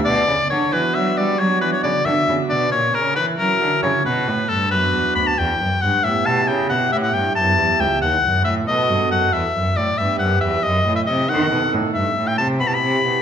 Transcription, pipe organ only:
<<
  \new Staff \with { instrumentName = "Pipe organ" } { \time 12/8 \key b \minor \tempo 4. = 91 r4. <b d' fis'>4. <b d' fis'>4. <b d' fis'>4. | r4. <cis' e' fis'>4. r4. <b d' fis'>4. | r4. <b e' g'>4. <b e' g'>4. <b e' g'>4. | r4. <b fis' a'>4. r4. <b g' b'>4. |
\key e \minor r4. <b dis' a'>4. r4. <b e' g'>4. | }
  \new Staff \with { instrumentName = "Pipe organ" } { \clef bass \time 12/8 \key b \minor b,8 cis8 d8 e8 fis8 g8 fis8 e8 cis8 d8 cis8 b,8 | ais,8 cis8 e8 fis8 d8 cis8 b,8 a,8 g,8 fis,8 e,8 d,8 | e,8 fis,8 g,8 a,8 b,8 cis8 b,8 a,8 g,8 fis,8 e,8 cis,8 | dis,8 fis,8 a,8 b,8 g,8 fis,8 e,8 fis,8 a,8 g,8 fis,8 e,8 |
\key e \minor fis,8 a,8 c8 dis8 b,8 a,8 g,8 a,8 c8 b,8 c8 b,8 | }
>>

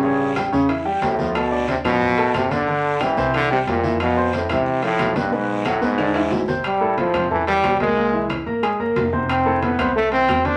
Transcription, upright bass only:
\new Staff \with { instrumentName = "Upright bass" } { \clef bass \time 4/4 \key a \minor \tempo 4 = 181 a,,4. e,4. d,4~ | d,4. a,,4. g,,4~ | g,,4. c,4. f,4~ | f,4. c,4. b,,4~ |
b,,4. e,4. a,,4~ | a,,4. e,4. c,4~ | c,4. gis,,4 fis,,8 f,,4~ | f,,4. c,4. e,4 | }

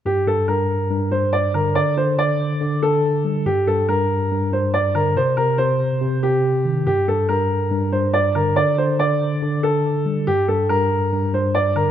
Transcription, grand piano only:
\new Staff \with { instrumentName = "Grand piano" } { \time 4/4 \key g \minor \tempo 4 = 141 g'8 a'8 bes'4. c''8 d''8 bes'8 | d''8 c''8 d''4. a'4. | g'8 a'8 bes'4. c''8 d''8 bes'8 | c''8 bes'8 c''4. g'4. |
g'8 a'8 bes'4. c''8 d''8 bes'8 | d''8 c''8 d''4. a'4. | g'8 a'8 bes'4. c''8 d''8 bes'8 | }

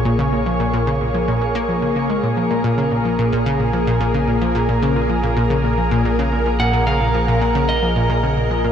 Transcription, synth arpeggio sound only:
\new Staff \with { instrumentName = "Synth arpeggio sound" } { \clef bass \time 4/4 \key ais \phrygian \tempo 4 = 110 ais,16 cis16 ais,16 eis16 ais,16 ais,16 cis16 ais,16 eis16 ais,16 ais16 ais16 eis16 cis16 cis16 gis16 | ais,16 eis16 ais,16 ais,16 cis16 ais,16 eis16 ais,16 ais,16 cis16 ais,16 eis16 ais,16 ais,16 cis16 ais,16 | eis16 ais,16 ais,16 cis16 ais,16 eis16 ais,16 ais,16 cis16 ais,16 eis16 ais,16 ais,16 cis16 ais,16 eis16 | ais,16 ais,16 cis16 ais,16 eis16 ais,16 ais,16 cis16 ais,16 eis16 ais,16 ais,16 cis16 ais,16 eis16 ais,16 | }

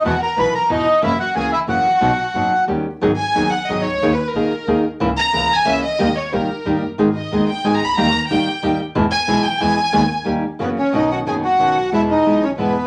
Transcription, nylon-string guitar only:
\new Staff \with { instrumentName = "Nylon-string guitar" } { \time 3/4 \key b \major \tempo 4 = 182 <b, e b e' fis'>8 r8 <b, e b e' fis'>8 r8 <b, e b e' fis'>8 r8 | <cis e ais cis' fis'>8 r8 <cis e ais cis' fis'>8 r8 <cis e ais cis' fis'>8 r8 | <b, fis b dis' fis'>8 r8 <b, fis b dis' fis'>8 r8 <dis g cis' g'>8 r8 | \key gis \minor <dis fis b dis' gis'>8 r8 <dis fis b dis' gis'>8 r8 <dis fis b dis' gis'>8 r8 |
<dis ais dis' gis'>8 r8 <dis ais dis' gis'>8 r8 <dis ais dis' gis'>8 r8 | <cis e ais cis' e'>8 r8 <cis e ais cis' e'>8 r8 <cis e ais cis' e'>8 r8 | <dis g ais dis' g'>8 r8 <dis g ais dis' g'>8 r8 <dis g ais dis' g'>8 r8 | <dis gis b dis' gis'>8 r8 <dis gis b dis' gis'>8 r8 <dis gis b dis' gis'>8 r8 |
<dis g ais dis' g'>8 r8 <dis g ais dis' g'>8 r8 <dis g ais dis' g'>8 r8 | <b, e gis b e'>8 r8 <b, e gis b e'>8 r8 <b, e gis b e'>8 r8 | <dis gis b>8 r8 <dis g ais dis' g'>8 r8 <cis e ais cis' fis'>8 r8 | \key b \major <b, dis cis' fis'>4 <b, dis cis' fis'>8 r8 <b, dis cis' fis'>8 r8 |
<b, e gis b e'>4 <b, e gis b e'>8 r8 <b, e gis b e'>8 r8 | }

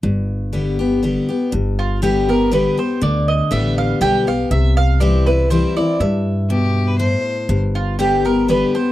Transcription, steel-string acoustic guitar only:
\new Staff \with { instrumentName = "Steel-string acoustic guitar" } { \time 3/4 \key g \mixolydian \tempo 4 = 121 << { r4 <d g b g'>8 <b g'>8 <d g b g'>8 <b g'>8 | r4 <d g b g'>8 <b g'>8 <d g b g'>8 <b g'>8 | r4 <d g b g'>4 <d g b g'>8 <b g'>8 | r4 <e g c' e'>8 <c' e'>8 <e g c' e'>8 <c' e'>8 |
r2. | r4 <d g b g'>8 <b g'>8 <d g b g'>8 <b g'>8 | } \\ { g,2 r4 | g,2 r4 | d2 r4 | c2 r4 |
g,4 b,4 a,4 | g,2 r4 | } >> }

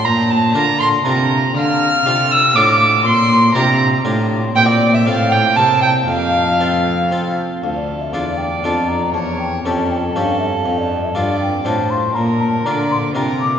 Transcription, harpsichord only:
<<
  \new Staff \with { instrumentName = "Harpsichord" } { \time 3/4 \key bes \lydian \tempo 4 = 120 r4 <d' f' bes'>4 <d' f' bes'>4 | \key f \major r4 <d' f' a'>4 <d' f' a'>4 | r4 <d' f' g'>4 <d' f' g'>4 | <c' e' g'>4 <c' f' a'>4 <c' e' bes'>4 |
r4 <c' f' a'>4 <c' f' a'>4 | \key d \minor r4 <d' f' a'>4 <d' f' a'>4 | r4 <cis' g' a'>4 <cis' g' a'>4 | r4 <d' f' a'>4 <d' f' a'>4 |
r4 <d' f' bes'>4 <d' f' bes'>4 | }
  \new Staff \with { instrumentName = "Harpsichord" } { \clef bass \time 3/4 \key bes \lydian bes,4 d4 c4 | \key f \major d4 c4 a,4 | bes,4 c4 a,4 | bes,4 a,4 c4 |
f,2~ f,8 r8 | \key d \minor d,4 e,4 f,4 | e,4 f,4 g,4 | f,4 g,4 a,4 |
bes,4 d4 c4 | }
>>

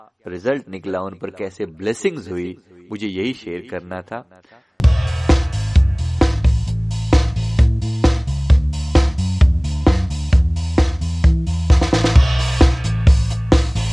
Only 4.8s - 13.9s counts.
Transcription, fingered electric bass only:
\new Staff \with { instrumentName = "Fingered electric bass" } { \clef bass \time 4/4 \key e \mixolydian \tempo 4 = 131 e,,4. gis,,8 fis,,8 e,,8 gis,,8 a,,8 | a,,4. a,,8 a,8 a,4 cis,8 | d,4. fis,8 e,8 d,8 fis,8 d,8 | e,4. e,8 e8 e,4 a,,8 |
b,,4. a,,2 a,,8 | }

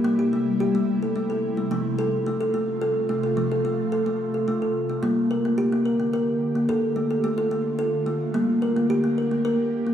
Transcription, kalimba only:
\new Staff \with { instrumentName = "Kalimba" } { \time 3/4 \key g \minor \tempo 4 = 108 << { bes16 g'16 a8 g'16 a8 a'16 a16 a'8 a16 | a8 a'8 a16 a'16 a8 a'8 a16 a'16 | a16 a'16 a8 a'16 a8 a'16 a16 a'8 a16 | bes8 bes'16 bes16 g'16 bes16 bes'16 bes16 bes'8 r16 bes16 |
a'8 a16 a'16 a16 a'16 a8 a'8 a8 | bes8 bes'16 bes16 g'16 bes16 bes'16 bes16 bes'8 r16 bes16 | } \\ { g2. | f2. | f2. | g2. |
d2. | g2. | } >> }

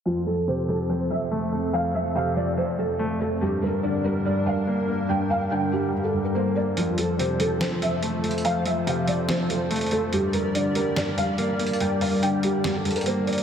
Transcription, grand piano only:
\new Staff \with { instrumentName = "Grand piano" } { \clef bass \time 4/4 \key f \major \tempo 4 = 143 f,8 f,8 c8 f8 f,8 f,8 a8 a8 | f,8 f,8 c8 f8 f,8 f,8 a8 a8 | g,8 g,8 d8 g8 g,8 g,8 bes8 bes8 | g,8 g,8 d8 g8 g,8 g,8 bes8 bes8 |
f,8 f,8 c8 f8 f,8 f,8 a8 a8 | f,8 f,8 c8 f8 f,8 f,8 a8 a8 | g,8 g,8 d8 g8 g,8 g,8 bes8 bes8 | g,8 g,8 d8 g8 g,8 g,8 bes8 bes8 | }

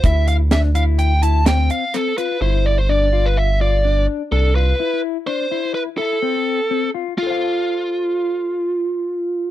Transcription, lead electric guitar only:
\new Staff \with { instrumentName = "Lead electric guitar" } { \time 5/4 \key f \lydian \tempo 4 = 126 e''8 f''8 e''8 f''8 g''8 a''8 g''8 f''8 a'8 b'8 | c''8 d''16 c''16 d''8. b'16 e''8 d''4 r8 a'8 b'8~ | b'8 r8 c''4 b'8 a'2 r8 | f'1~ f'4 | }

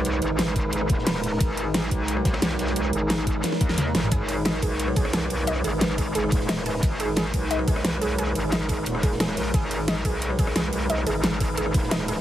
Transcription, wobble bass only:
\new Staff \with { instrumentName = "Wobble bass" } { \clef bass \time 4/4 \key gis \minor \tempo 4 = 177 b,,8 gis,,4. gis,,8 dis,,4. | gis,,4. b,,4. b,,4~ | b,,8 gis,,4. r8 dis,4 gis,,8 | gis,,4. b,,4. b,,4~ |
b,,8 gis,,4. gis,,8 dis,,4. | gis,,4. b,,4. b,,4~ | b,,8 gis,,4. dis,,4. ais,,8 | gis,,4. b,,4. b,,4~ |
b,,8 gis,,4. gis,,8 dis,,4. | }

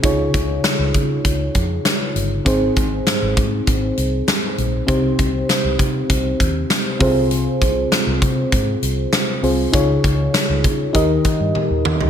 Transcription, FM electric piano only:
<<
  \new Staff \with { instrumentName = "FM electric piano" } { \time 4/4 \key aes \major \tempo 4 = 99 <ees' f' aes' des''>1 | <c' ees' aes' c''>1 | <c' ees' g' c''>2.~ <c' ees' g' c''>8 <c' f' aes' c''>8~ | <c' f' aes' c''>2.~ <c' f' aes' c''>8 <c' f' aes' c''>8 |
<ees' f' aes' des''>2 <ees' g' bes' ees''>2 | }
  \new Staff \with { instrumentName = "FM electric piano" } { \clef bass \time 4/4 \key aes \major des4. r2 r8 | aes,4. r2 r8 | c4. r2 c8~ | c4 r2. |
des4. r8 ees4. r8 | }
>>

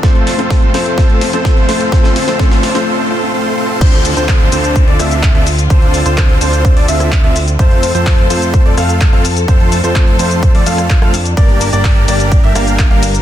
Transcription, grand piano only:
\new Staff \with { instrumentName = "Grand piano" } { \time 4/4 \key d \minor \tempo 4 = 127 c''8. c''8. c''8 c''8. c''8. c''8 | r8. c''16 c''8. c''16 r2 | c''8. c''8. c''8. d''16 e''8. e''16 r8 | c''8. c''8. c''8. d''16 e''8. e''16 r8 |
c''8. c''8. c''8. d''16 f''8. f''16 r8 | c''8. c''8. c''8. d''16 f''8. f''16 r8 | d''8. d''8. d''8. e''16 f''8. f''16 r8 | }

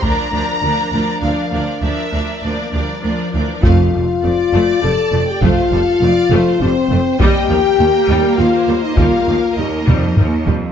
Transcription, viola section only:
\new Staff \with { instrumentName = "Viola section" } { \clef bass \time 3/4 \key f \major \tempo 4 = 101 << { d'8 d'8 d'8 d'8 d'8 d'8 | d'8 d'8 d'8 d'8 d'8 d'8 | a2.~ | a2. |
bes2.~ | bes2~ bes8 r8 | } \\ { f8 f8 f8 f8 f8 f8 | f8 f8 f8 f8 f8 f8 | a8 g8 a8 a8 g8 a8 | a8 g8 a8 a8 g8 a8 |
g8 f8 g8 g8 f8 g8 | g8 f8 g8 g8 f8 g8 | } >> }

